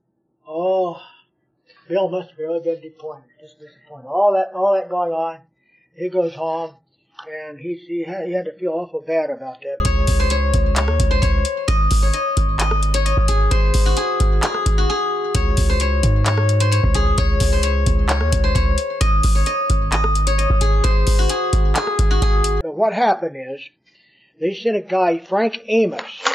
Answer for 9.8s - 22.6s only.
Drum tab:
HH |x-o-x-x-x-x-x-x-|x-o-x-x-x-xxx-x-|x-o-x-x-x-x-----|x-o-x-x-x-xxx-x-|
CP |--------x-------|--------x-------|--------x-------|--------x-------|
SD |---------r------|---------r------|--------rr------|---------r------|
BD |o-o---o---o-o---|o-o---o------oo-|o-o---o---o-----|o-o---o------oo-|

HH |x-o-x-x-x-x-x-x-|x-o-x-x-x-xxx-x-|x-o-x-x-x-x-x-x-|
CP |--------x-------|--------x-------|--------x-------|
SD |---------r------|---------r------|--------rr------|
BD |o-o---o---o-o---|o-o---o------oo-|o-o---o---o-o---|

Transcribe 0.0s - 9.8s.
Oh, Bill must have really been disappointed, just disappointed. All that, all that going on. He goes home. and he he had, he had to feel awful bad about that.